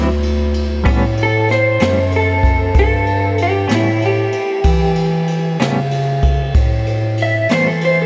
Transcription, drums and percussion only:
0.23 ride medium
0.54 ride medium
0.86 kick loud
0.86 ride medium
1.17 ride medium
1.49 snare soft
1.49 ride medium
1.80 snare loud
1.80 ride medium
2.12 ride medium
2.43 kick medium
2.43 ride medium
2.75 kick loud
2.75 ride medium
3.07 ride medium
3.38 ride medium
3.69 snare loud
3.69 ride medium
4.02 ride medium
4.32 ride medium
4.64 kick loud
4.64 ride medium
4.95 ride medium
5.27 ride medium
5.59 snare loud
5.59 ride medium
5.91 ride medium
6.23 kick medium
6.23 ride medium
6.55 kick loud
6.55 ride medium
6.87 ride medium
7.18 ride medium
7.49 snare loud
7.49 ride medium
7.81 ride medium

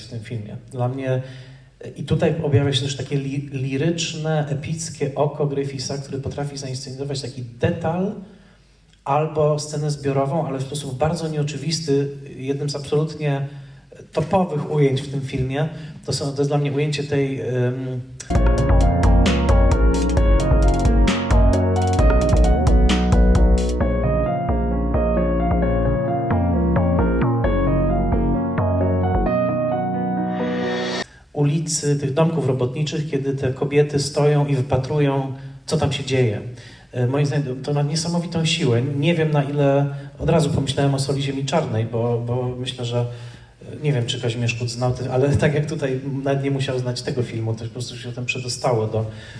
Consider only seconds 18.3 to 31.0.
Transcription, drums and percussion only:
18.35 kick loud
18.35 closed hi-hat medium
18.46 cross-stick loud
18.58 closed hi-hat medium
18.69 kick medium
18.81 closed hi-hat medium
19.03 kick medium
19.03 closed hi-hat medium
19.26 snare loud
19.26 clap medium
19.26 closed hi-hat medium
19.49 kick loud
19.49 closed hi-hat medium
19.71 kick medium
19.71 closed hi-hat medium
19.94 closed hi-hat soft
19.94 open hi-hat medium
20.02 closed hi-hat medium
20.09 closed hi-hat medium
20.17 kick loud
20.17 closed hi-hat medium
20.40 closed hi-hat loud
20.51 kick medium
20.62 closed hi-hat medium
20.68 closed hi-hat medium
20.74 closed hi-hat medium
20.79 closed hi-hat medium
20.85 kick medium
20.85 closed hi-hat medium
21.08 snare loud
21.08 clap medium
21.08 closed hi-hat medium
21.31 kick loud
21.31 closed hi-hat medium
21.53 closed hi-hat medium
21.76 closed hi-hat soft
21.82 closed hi-hat soft
21.87 closed hi-hat medium
21.93 closed hi-hat medium
21.99 kick loud
21.99 closed hi-hat medium
22.10 cross-stick loud
22.21 closed hi-hat medium
22.29 kick medium
22.29 closed hi-hat medium
22.37 closed hi-hat medium
22.44 closed hi-hat medium
22.67 kick medium
22.67 closed hi-hat medium
22.89 snare loud
22.89 clap medium
22.89 closed hi-hat medium
23.12 kick loud
23.12 closed hi-hat medium
23.35 kick medium
23.35 closed hi-hat medium
23.58 closed hi-hat soft
23.58 open hi-hat medium
23.69 closed hi-hat medium

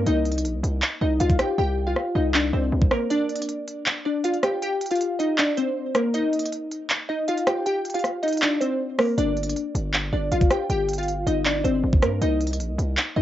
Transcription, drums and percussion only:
0.07 closed hi-hat medium
0.25 closed hi-hat soft
0.32 closed hi-hat medium
0.38 closed hi-hat medium
0.45 closed hi-hat medium
0.64 closed hi-hat medium
0.82 clap loud
0.82 closed hi-hat medium
1.20 closed hi-hat medium
1.30 kick medium
1.30 closed hi-hat soft
1.39 cross-stick loud
1.39 closed hi-hat medium
1.96 cross-stick medium
2.34 clap loud
2.82 kick medium
2.91 cross-stick loud
3.10 closed hi-hat medium
3.29 closed hi-hat soft
3.36 closed hi-hat medium
3.42 closed hi-hat medium
3.49 closed hi-hat medium
3.68 closed hi-hat medium
3.86 clap loud
3.86 closed hi-hat medium
4.24 closed hi-hat medium
4.34 closed hi-hat soft
4.43 cross-stick medium
4.43 closed hi-hat medium
4.62 closed hi-hat medium
4.81 closed hi-hat medium
4.86 closed hi-hat medium
4.91 closed hi-hat medium
4.95 closed hi-hat soft
5.01 closed hi-hat medium
5.20 closed hi-hat medium
5.38 clap loud
5.38 closed hi-hat medium
5.57 closed hi-hat medium
5.95 cross-stick medium
5.95 closed hi-hat medium
6.14 closed hi-hat medium
6.33 closed hi-hat soft
6.39 closed hi-hat medium
6.46 closed hi-hat medium
6.52 closed hi-hat medium
6.71 closed hi-hat medium
6.90 clap loud
6.90 closed hi-hat medium
7.28 closed hi-hat medium
7.37 closed hi-hat soft
7.47 cross-stick loud
7.47 closed hi-hat medium
7.66 closed hi-hat medium
7.85 closed hi-hat medium
7.90 closed hi-hat medium
7.94 closed hi-hat medium
7.99 closed hi-hat medium
8.04 cross-stick medium
8.04 closed hi-hat medium
8.23 closed hi-hat soft
8.28 closed hi-hat medium
8.32 closed hi-hat medium
8.37 closed hi-hat medium
8.42 clap loud
8.61 closed hi-hat medium
8.99 cross-stick loud
8.99 open hi-hat medium
9.18 closed hi-hat medium
9.37 closed hi-hat soft
9.43 closed hi-hat medium
9.49 closed hi-hat medium
9.56 closed hi-hat medium
9.75 closed hi-hat medium
9.94 clap loud
9.94 closed hi-hat medium
10.32 closed hi-hat medium
10.41 kick medium
10.41 closed hi-hat soft
10.50 cross-stick loud
10.50 closed hi-hat medium
10.70 closed hi-hat medium
10.89 closed hi-hat medium
10.93 closed hi-hat medium
10.98 closed hi-hat medium
11.03 closed hi-hat soft
11.08 closed hi-hat medium
11.27 closed hi-hat medium
11.46 clap loud
11.46 closed hi-hat medium
11.65 closed hi-hat medium
11.93 kick medium
12.02 cross-stick loud
12.02 closed hi-hat medium
12.22 closed hi-hat medium
12.41 closed hi-hat soft
12.47 closed hi-hat medium
12.53 closed hi-hat medium
12.60 closed hi-hat medium
12.79 closed hi-hat medium
12.97 clap loud
12.97 closed hi-hat medium

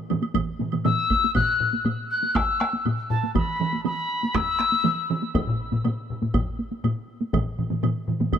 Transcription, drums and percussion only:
0.10 taiko low-mid loud
0.10 taiko mid medium
0.10 taiko high medium
0.10 high woodblock soft
0.23 taiko high medium
0.23 high woodblock soft
0.34 taiko medium
0.34 taiko low-mid medium
0.34 taiko mid medium
0.34 taiko high medium
0.34 high woodblock medium
0.60 taiko low-mid medium
0.60 taiko mid medium
0.60 taiko high medium
0.72 taiko low-mid medium
0.72 taiko mid medium
0.72 taiko high soft
0.72 high woodblock soft
0.85 taiko low-mid loud
0.85 taiko mid loud
0.85 taiko high medium
0.85 high woodblock soft
1.10 taiko medium
1.10 taiko high medium
1.10 high woodblock soft
1.24 taiko high medium
1.35 taiko medium
1.35 taiko low-mid medium
1.35 taiko high medium
1.35 high woodblock soft
1.60 taiko low-mid medium
1.73 taiko high soft
1.85 taiko low-mid medium
1.85 taiko high medium
1.85 high woodblock soft
2.23 taiko high soft
2.35 taiko rim medium
2.35 taiko medium
2.35 taiko high medium
2.35 high woodblock soft
2.60 taiko rim medium
2.60 taiko high soft
2.73 taiko high soft
2.85 taiko low-mid medium
2.85 taiko high medium
2.85 high woodblock soft
3.10 taiko low-mid medium
3.23 taiko high medium
3.35 taiko medium
3.35 taiko mid medium
3.35 taiko high medium
3.35 high woodblock soft
3.60 taiko mid medium
3.73 taiko high soft
3.85 taiko mid medium
3.85 taiko high medium
3.85 high woodblock soft
4.23 taiko high medium
4.35 taiko rim medium
4.35 taiko medium
4.35 taiko high medium
4.35 high woodblock soft
4.59 taiko rim medium
4.59 taiko high soft
4.72 taiko high soft
4.84 taiko mid loud
4.84 taiko high medium
4.84 high woodblock soft
5.10 taiko mid medium
5.23 taiko high soft
5.35 taiko loud
5.35 taiko high medium
5.35 high woodblock soft
5.47 taiko low-mid medium
5.72 taiko low-mid medium
5.72 taiko high soft
5.85 taiko low-mid loud
5.85 taiko high medium
5.85 high woodblock soft
6.10 taiko low-mid medium
6.22 taiko low-mid medium
6.22 taiko high soft
6.34 taiko loud
6.34 taiko low-mid medium
6.34 taiko high medium
6.34 high woodblock medium
6.59 taiko high soft
6.72 taiko high soft
6.84 taiko low-mid medium
6.84 taiko high medium
6.84 high woodblock soft
7.22 taiko high soft
7.33 taiko medium
7.33 taiko low-mid loud
7.33 taiko mid loud
7.33 taiko high medium
7.33 high woodblock medium
7.59 taiko low-mid medium
7.59 taiko mid medium
7.70 taiko low-mid medium
7.70 taiko mid medium
7.70 taiko high soft
7.83 taiko low-mid medium
7.83 taiko mid medium
7.83 taiko high medium
7.83 high woodblock soft
8.08 taiko low-mid medium
8.08 taiko mid medium
8.20 taiko low-mid medium
8.20 taiko mid medium
8.20 taiko high medium
8.32 taiko medium
8.32 taiko high medium
8.32 high woodblock medium

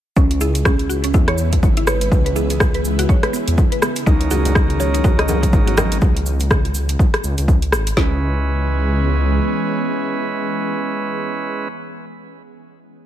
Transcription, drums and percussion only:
0.16 kick loud
0.16 cabasa soft
0.31 closed hi-hat soft
0.41 cabasa medium
0.55 closed hi-hat medium
0.55 cabasa medium
0.65 kick loud
0.65 cross-stick loud
0.65 cabasa soft
0.79 closed hi-hat soft
0.90 cabasa medium
1.04 closed hi-hat medium
1.04 cabasa medium
1.14 kick loud
1.14 cabasa soft
1.28 cross-stick medium
1.28 closed hi-hat soft
1.38 cabasa medium
1.52 kick medium
1.52 closed hi-hat medium
1.52 cabasa soft
1.63 kick loud
1.63 cabasa soft
1.77 closed hi-hat soft
1.87 cross-stick loud
1.87 cabasa medium
2.01 closed hi-hat medium
2.01 cabasa medium
2.12 kick loud
2.12 cabasa soft
2.26 closed hi-hat soft
2.36 cabasa medium
2.50 closed hi-hat medium
2.50 cabasa medium
2.60 kick loud
2.60 cross-stick loud
2.60 cabasa soft
2.74 closed hi-hat soft
2.85 cabasa loud
2.99 closed hi-hat medium
2.99 cabasa medium
3.09 kick loud
3.09 cabasa soft
3.23 cross-stick medium
3.23 closed hi-hat soft
3.33 cabasa loud
3.48 closed hi-hat medium
3.48 cabasa medium
3.58 kick loud
3.58 cabasa soft
3.72 closed hi-hat soft
3.82 cross-stick loud
3.82 cabasa medium
3.96 closed hi-hat medium
3.96 cabasa medium
4.07 kick loud
4.07 muted conga medium
4.07 cabasa soft
4.21 closed hi-hat soft
4.31 low conga medium
4.31 cabasa loud
4.45 closed hi-hat medium
4.45 muted conga soft
4.45 low conga medium
4.45 cabasa medium
4.55 kick loud
4.55 cross-stick loud
4.55 high conga medium
4.55 cabasa soft
4.70 closed hi-hat soft
4.80 muted conga medium
4.80 cabasa loud
4.95 closed hi-hat medium
4.95 cabasa medium
5.04 kick loud
5.04 high conga medium
5.04 djembe tone loud
5.04 cabasa soft
5.18 cross-stick medium
5.18 closed hi-hat soft
5.18 muted conga soft
5.28 high conga loud
5.28 djembe tone medium
5.28 low conga medium
5.28 cabasa loud
5.43 kick medium
5.43 closed hi-hat medium
5.43 cabasa medium
5.53 kick loud
5.53 low conga medium
5.53 cabasa soft
5.68 closed hi-hat soft
5.68 muted conga medium
5.77 cross-stick loud
5.77 djembe slap medium
5.77 high conga loud
5.77 djembe tone medium
5.77 cabasa medium
5.92 closed hi-hat medium
5.92 cabasa medium
6.01 kick loud
6.01 cabasa soft
6.17 closed hi-hat soft
6.26 cabasa loud
6.40 closed hi-hat medium
6.40 cabasa medium
6.50 kick loud
6.50 cross-stick loud
6.50 cabasa soft
6.65 closed hi-hat soft
6.74 cabasa loud
6.89 closed hi-hat medium
6.89 cabasa medium
6.99 kick loud
6.99 cabasa soft
7.14 cross-stick medium
7.14 closed hi-hat soft
7.24 cabasa loud
7.38 closed hi-hat medium
7.38 cabasa medium
7.48 kick loud
7.48 cabasa soft
7.62 closed hi-hat soft
7.72 cross-stick loud
7.72 cabasa medium
7.87 closed hi-hat medium
7.87 cabasa medium
7.97 kick loud
7.97 snare loud

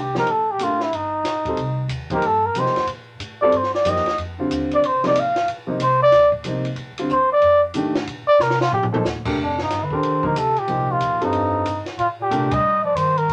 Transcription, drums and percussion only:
0.15 snare soft
0.27 ride soft
0.59 hi-hat pedal medium
0.59 ride medium
0.80 snare soft
0.93 ride medium
1.24 snare soft
1.24 hi-hat pedal medium
1.24 ride medium
1.45 kick soft
1.45 ride soft
1.57 ride medium
1.89 hi-hat pedal medium
1.89 ride medium
2.10 kick soft
2.10 ride soft
2.22 ride soft
2.55 hi-hat pedal medium
2.55 ride medium
2.66 snare soft
2.76 snare soft
2.76 ride soft
2.87 ride medium
3.20 hi-hat pedal medium
3.20 ride medium
3.52 ride soft
3.63 snare soft
3.74 snare soft
3.85 hi-hat pedal medium
3.85 ride medium
3.96 snare soft
4.06 snare soft
4.06 ride soft
4.18 ride soft
4.51 hi-hat pedal medium
4.51 ride medium
4.71 ride soft
4.84 ride medium
5.04 snare soft
5.04 ride soft
5.15 hi-hat pedal medium
5.15 ride medium
5.36 snare soft
5.36 ride soft
5.48 ride medium
5.80 hi-hat pedal medium
5.80 ride medium
6.12 snare soft
6.12 ride medium
6.32 kick soft
6.44 hi-hat pedal medium
6.44 ride medium
6.65 ride soft
6.76 ride soft
6.98 ride medium
7.09 hi-hat pedal medium
7.42 ride medium
7.74 hi-hat pedal medium
7.74 ride medium
7.95 snare medium
7.95 ride soft
8.07 ride medium
8.40 snare soft
8.40 hi-hat pedal medium
8.50 snare medium
8.61 snare medium
8.72 floor tom medium
8.83 floor tom medium
8.94 floor tom medium
9.05 snare medium
9.05 hi-hat pedal medium
9.25 kick medium
9.25 crash medium
9.58 snare soft
9.70 snare soft
9.70 hi-hat pedal medium
9.70 ride medium
9.90 kick soft
10.03 ride medium
10.23 kick soft
10.36 hi-hat pedal medium
10.36 ride medium
10.56 ride soft
10.68 ride soft
11.00 hi-hat pedal soft
11.00 ride medium
11.21 ride soft
11.33 ride soft
11.65 hi-hat pedal medium
11.65 ride medium
11.86 snare soft
11.86 ride soft
11.99 ride soft
12.31 hi-hat pedal soft
12.31 ride medium
12.51 kick medium
12.51 ride medium
12.96 hi-hat pedal soft
12.96 ride medium
13.17 ride soft
13.29 ride soft

